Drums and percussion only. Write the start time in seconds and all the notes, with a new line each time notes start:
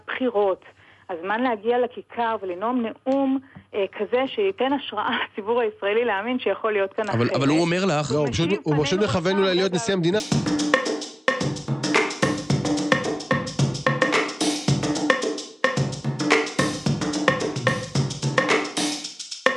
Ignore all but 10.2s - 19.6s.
10.32 kick, low conga, shaker
10.46 low bongo, shaker
10.59 low bongo, shaker
10.74 cross-stick, shaker
10.86 high bongo, shaker
11.02 shaker
11.28 cross-stick, shaker
11.41 kick, low conga, shaker
11.56 shaker
11.68 low conga
11.84 low bongo, shaker
11.95 clap, high bongo, shaker
12.10 shaker
12.22 kick, cross-stick, open hi-hat, high bongo, low bongo, shaker
12.38 shaker
12.50 kick, low conga, shaker
12.65 low bongo, shaker
12.77 low bongo, shaker
12.92 kick, cross-stick, shaker
13.04 high bongo, shaker
13.20 shaker
13.31 kick, cross-stick
13.47 shaker
13.59 kick, low conga, shaker
13.74 shaker
13.86 cross-stick, low conga
14.02 cross-stick, low bongo, shaker
14.14 clap, high bongo, shaker
14.28 shaker
14.41 open hi-hat, high bongo, low bongo, shaker
14.56 shaker
14.68 kick, low conga, shaker
14.83 low bongo, shaker
14.95 low bongo, shaker
15.10 cross-stick, shaker
15.22 high bongo, shaker
15.38 shaker
15.64 cross-stick, shaker
15.77 kick, low conga, shaker
15.92 shaker
16.04 low conga
16.20 low bongo, shaker
16.32 clap, high bongo, shaker
16.47 shaker
16.59 kick, cross-stick, open hi-hat, high bongo, low bongo, shaker
16.74 shaker
16.86 kick, low conga, shaker
17.01 low bongo, shaker
17.13 low bongo, shaker
17.28 kick, cross-stick, shaker
17.40 high bongo, shaker
17.56 mid tom, shaker
17.67 kick, cross-stick, open hi-hat
17.83 shaker
17.95 kick, low conga, shaker
18.10 shaker
18.22 low conga, shaker
18.38 cross-stick, low bongo, shaker
18.50 clap, high bongo, shaker
18.65 shaker
18.77 open hi-hat, high bongo, low bongo
18.92 shaker
19.04 shaker
19.20 shaker
19.32 shaker
19.46 cross-stick, shaker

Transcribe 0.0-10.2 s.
בחירות, הזמן להגיע לכיכר ולנאום נאום אה, כזה שייתן השראה לציבור הישראלי להאמין שיכול להיות כאן אבל, אחרת. אבל הוא אומר לך... לא, הוא פשוט- הוא פשוט מכוון אולי להיות נשיא המדינה,